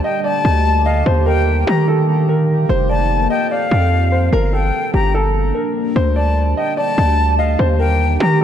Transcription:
Already playing: ambient pad D3 A3 G4
0.04 grand piano D#5, flute G5
0.24 grand piano D5, flute A5
0.45 808-style bass D2
0.86 grand piano D#5, flute F5
1.06 808-style bass D#2, ambient pad D#3 A#3, grand piano C5
1.26 grand piano A#4, flute G5
1.67 808-style bass D#3, grand piano G4, flute A#5
1.88 grand piano A4
2.29 grand piano A#4
2.69 808-style bass F1, ambient pad F3 C4 A4, grand piano C5
2.90 grand piano D5, flute A5
3.30 grand piano D#5, flute G5
3.51 grand piano D5, flute F5
3.71 808-style bass F2
4.12 grand piano C5
4.33 808-style bass G1, ambient pad G3 A#3 D4, grand piano A#4
4.53 grand piano A4, flute G5
4.94 808-style bass G1, grand piano G4, flute A#5
5.15 grand piano A4
5.55 grand piano A#4
5.96 808-style bass D2, ambient pad D3 A3 G4, grand piano C5
6.16 grand piano D5, flute A5
6.57 grand piano D#5, flute G5
6.77 grand piano D5, flute A5
6.98 808-style bass D2
7.39 grand piano D#5, flute F5
7.59 808-style bass D#2, ambient pad D#3 A#3, grand piano C5
7.79 grand piano A#4, flute G5
8.20 808-style bass D#3, grand piano G4, flute A#5

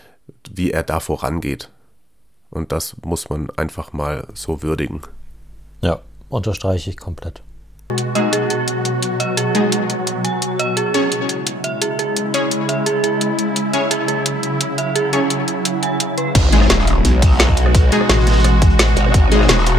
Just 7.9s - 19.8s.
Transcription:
Already playing: synth drone B2 F#4
7.98 synth drone F#3, closed hi-hat
8.15 synth stab G#3 D#4 G#4, synth bell D#5, closed hi-hat
8.33 synth bell G#4, closed hi-hat
8.50 synth bell G#4, closed hi-hat
8.68 closed hi-hat
8.85 closed hi-hat
9.02 closed hi-hat
9.20 synth bell D#5, closed hi-hat
9.37 synth bell G#4, closed hi-hat
9.55 synth stab G#3 D#4 G#4, synth bell G#4, closed hi-hat
9.72 closed hi-hat
9.90 closed hi-hat
10.07 closed hi-hat
10.24 synth bell G#5, closed hi-hat
10.42 closed hi-hat
10.59 synth bell D#5, closed hi-hat
10.77 synth drone C#3 G#3 E4, synth bell G#4, closed hi-hat
10.94 synth stab C#4 G#4 C#5, synth bell G#4, closed hi-hat
11.12 closed hi-hat
11.29 closed hi-hat
11.47 closed hi-hat
11.64 synth bell E5, closed hi-hat
11.81 synth bell G#4, closed hi-hat
11.99 synth bell G#4, closed hi-hat
12.16 closed hi-hat
12.34 synth stab C#4 G#4 C#5, closed hi-hat
12.51 closed hi-hat
12.69 synth bell E5, closed hi-hat
12.86 synth bell G#4, closed hi-hat
13.04 synth bell G#4, closed hi-hat
13.21 closed hi-hat
13.39 closed hi-hat
13.56 synth drone F#3, closed hi-hat
13.73 synth stab C#4 G#4 C#5, synth bell E5, closed hi-hat
13.91 synth bell G#4, closed hi-hat
14.08 synth bell G#4, closed hi-hat
14.26 closed hi-hat
14.43 closed hi-hat
14.61 closed hi-hat
14.78 synth bell E5, closed hi-hat
14.95 synth bell G#4, closed hi-hat
15.13 synth stab C#4 G#4 C#5, synth bell G#4, closed hi-hat
15.30 closed hi-hat
15.48 closed hi-hat
15.65 closed hi-hat
15.83 synth bell G#5, closed hi-hat
16.00 closed hi-hat
16.18 synth bell B4, closed hi-hat
16.35 wobble bass G#1, synth drone B2 G#3 F#4, kick, closed hi-hat, crash, impact
16.52 synth stab G#3 D#4 G#4, closed hi-hat
16.61 cross-stick, snare
16.69 wobble bass D#1, snare, closed hi-hat
16.79 snare
16.87 closed hi-hat
17.05 wobble bass B1, closed hi-hat
17.22 kick, closed hi-hat, open hi-hat
17.39 snare, closed hi-hat
17.48 kick, closed hi-hat
17.57 closed hi-hat
17.66 cross-stick
17.75 kick, closed hi-hat
17.92 synth stab G#3 D#4 G#4, closed hi-hat
18.01 cross-stick
18.09 wobble bass A1, snare, closed hi-hat
18.19 snare
18.27 cross-stick, snare, closed hi-hat
18.31 snare, closed hi-hat
18.35 snare, closed hi-hat
18.40 snare, closed hi-hat
18.44 cross-stick, closed hi-hat
18.62 kick, closed hi-hat
18.70 closed hi-hat
18.79 snare, closed hi-hat
18.87 closed hi-hat
18.96 wobble bass G#1, closed hi-hat
19.14 wobble bass G#1, kick, closed hi-hat
19.31 synth stab G#3 D#4 G#4, closed hi-hat
19.40 cross-stick, snare
19.48 wobble bass D#1, snare, closed hi-hat
19.58 snare
19.66 cross-stick, closed hi-hat

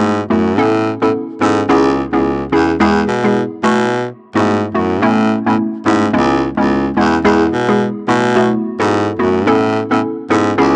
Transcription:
Already playing: baritone saxophone G#2, synth pluck A3 B3 E4 F#4
0.30 baritone saxophone F#2, synth pluck A3 B3 E4 F#4
0.58 baritone saxophone A2, synth pluck B3 C#4 E4 A4
1.02 baritone saxophone A2, synth pluck B3 C#4 E4 A4
1.41 baritone saxophone G#2, synth pluck B3 C#4 E4 A4
1.69 baritone saxophone C#2, synth pluck B3 C#4 E4 G#4
2.13 baritone saxophone C#2, synth pluck B3 C#4 E4 G#4
2.52 baritone saxophone E2, synth pluck B3 C#4 E4 G#4
2.80 baritone saxophone E2, synth pluck G#3 B3 E4 G#4
3.08 baritone saxophone B2
3.24 synth pluck G#3 B3 E4 G#4
3.63 baritone saxophone B2, synth pluck A3 B3 E4 F#4
4.35 baritone saxophone G#2, synth pluck A3 B3 E4 F#4
4.74 baritone saxophone F#2, synth pluck A3 B3 E4 F#4
5.02 baritone saxophone A2, synth pluck A3 B3 C#4 E4
5.46 baritone saxophone A2, synth pluck A3 B3 C#4 E4
5.86 baritone saxophone G#2, synth pluck A3 B3 C#4 E4
6.13 baritone saxophone C#2, synth pluck G#3 B3 C#4 E4
6.57 baritone saxophone C#2, synth pluck G#3 B3 C#4 E4
6.97 baritone saxophone E2, synth pluck G#3 B3 C#4 E4
7.25 baritone saxophone E2, synth pluck G#3 B3 E4 G#4
7.53 baritone saxophone B2
7.68 synth pluck G#3 B3 E4 G#4
8.08 baritone saxophone B2, synth pluck A3 B3 E4 F#4
8.36 synth pluck A3 B3 E4 F#4
8.80 baritone saxophone G#2, synth pluck B3 E4 F#4 A4
9.19 baritone saxophone F#2, synth pluck A3 B3 E4 F#4
9.47 baritone saxophone A2, synth pluck B3 C#4 E4 A4
9.91 baritone saxophone A2, synth pluck B3 C#4 E4 A4
10.30 baritone saxophone G#2, synth pluck B3 C#4 E4 A4
10.58 baritone saxophone C#2, synth pluck B3 C#4 E4 G#4

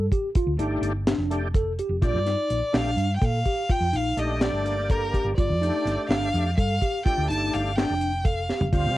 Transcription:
0.12 tine electric piano G4, kick, closed hi-hat
0.35 tine electric piano F4, kick, closed hi-hat
0.47 fingered electric bass D2
0.57 fingered electric bass G1, tonewheel organ A3 D4 G4, tine electric piano D#4, closed hi-hat
0.81 fingered electric bass G1, closed hi-hat
1.07 tine electric piano D4, snare, closed hi-hat
1.18 fingered electric bass F1
1.30 tonewheel organ A3 D4 G4, closed hi-hat
1.54 tine electric piano A4, kick, closed hi-hat
1.79 tine electric piano G4, closed hi-hat
1.89 fingered electric bass F1
2.01 fingered electric bass A#1, tonewheel organ A3 D4 G4, tine electric piano F4, kick, closed hi-hat
2.06 violin D5
2.14 fingered electric bass G2
2.26 tine electric piano D#4, snare, closed hi-hat
2.50 fingered electric bass A#1, closed hi-hat
2.73 fingered electric bass A#1, tonewheel organ A3 D4 G4, tine electric piano D4, violin F5, snare, closed hi-hat
2.96 fingered electric bass G2, closed hi-hat
3.16 violin G5
3.21 fingered electric bass A#2, tine electric piano A4, violin F5, kick, closed hi-hat
3.46 tine electric piano G4, kick, closed hi-hat
3.70 tine electric piano F4, violin G5, kick, closed hi-hat
3.80 fingered electric bass F2
3.93 fingered electric bass A#1, tine electric piano D#4, violin F5, closed hi-hat
4.17 fingered electric bass A#1, tonewheel organ A3 D4 G4, violin D#5, closed hi-hat
4.41 tine electric piano D4, violin D5, snare, closed hi-hat
4.52 fingered electric bass G1
4.65 tonewheel organ A#3 D4 G4, closed hi-hat
4.90 tine electric piano A4, violin A#4, kick, closed hi-hat
5.14 tine electric piano G4, kick, closed hi-hat
5.24 fingered electric bass G1
5.37 fingered electric bass G1, tine electric piano F4, violin D5, kick, closed hi-hat
5.49 fingered electric bass F2
5.61 tonewheel organ A3 D4 G4, tine electric piano D#4, closed hi-hat
5.85 fingered electric bass G1, snare, closed hi-hat
6.09 fingered electric bass G1, tine electric piano D4, violin F5, snare, closed hi-hat
6.34 fingered electric bass F2, tonewheel organ A3 D4 G4, closed hi-hat
6.57 fingered electric bass G2, tine electric piano A4, violin F5, kick, closed hi-hat
6.82 tine electric piano G4, kick, closed hi-hat
7.05 tonewheel organ A3 D4 G4, tine electric piano F4, violin G5, kick, closed hi-hat
7.18 fingered electric bass D2
7.30 fingered electric bass G1, tine electric piano D#4, violin A5, closed hi-hat
7.53 fingered electric bass G1, violin F5, closed hi-hat
7.76 tonewheel organ A3 D4 G4, tine electric piano D4, violin G5, snare, closed hi-hat
7.90 fingered electric bass F1
8.01 closed hi-hat
8.25 tine electric piano A4, violin F5, kick, closed hi-hat
8.49 tine electric piano G4, snare
8.61 fingered electric bass F1, floor tom
8.72 fingered electric bass D2, tonewheel organ G3 C4 F4, tine electric piano F4, violin F5, kick, closed hi-hat
8.86 fingered electric bass C3

